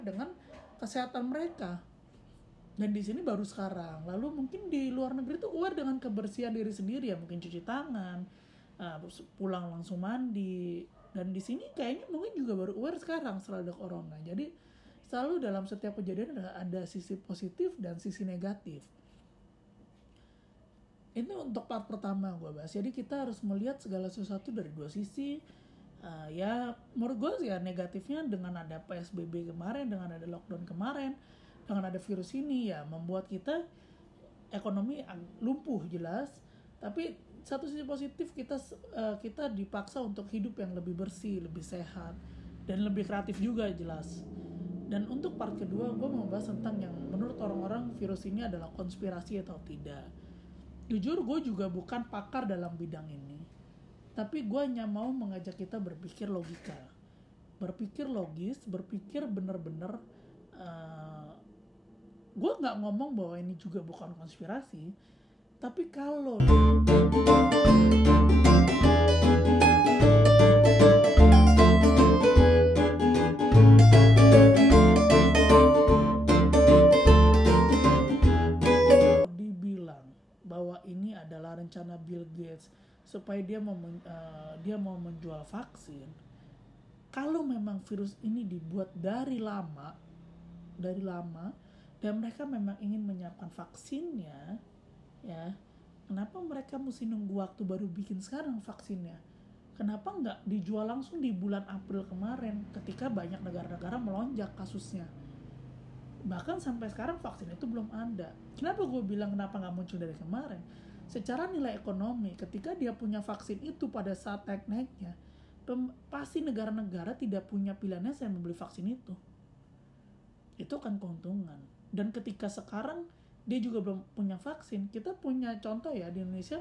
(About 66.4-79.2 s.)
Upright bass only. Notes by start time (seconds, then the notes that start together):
66.47 D2
67.65 D2
68.81 E2
70.00 A1
71.17 D2
72.36 E2
73.52 A1
74.70 D2
75.87 D2
77.05 D2
78.22 E2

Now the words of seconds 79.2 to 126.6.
dibilang bahwa ini adalah rencana Bill Gates supaya dia mau uh, dia mau menjual vaksin kalau memang virus ini dibuat dari lama dari lama dan mereka memang ingin menyiapkan vaksinnya ya kenapa mereka mesti nunggu waktu baru bikin sekarang vaksinnya kenapa nggak dijual langsung di bulan April kemarin ketika banyak negara-negara melonjak kasusnya? Bahkan sampai sekarang vaksin itu belum ada. Kenapa gue bilang kenapa nggak muncul dari kemarin? Secara nilai ekonomi ketika dia punya vaksin itu pada saat naik-naiknya pasti negara-negara tidak punya pilihannya saya membeli vaksin itu. Itu akan keuntungan. Dan ketika sekarang dia juga belum punya vaksin kita punya contoh ya di Indonesia